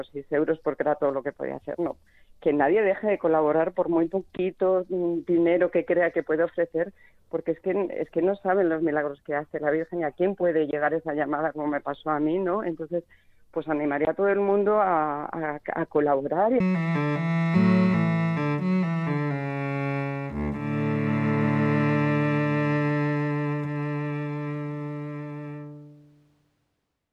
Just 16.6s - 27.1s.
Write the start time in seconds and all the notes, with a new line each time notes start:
Already playing: F#3
16.74 E3
16.95 D3
17.15 E3
17.54 A2 F#3
17.94 E3
18.37 D3
18.62 F#3
18.83 E3
19.06 D3
19.30 C#3
20.33 D2
20.57 A2 D3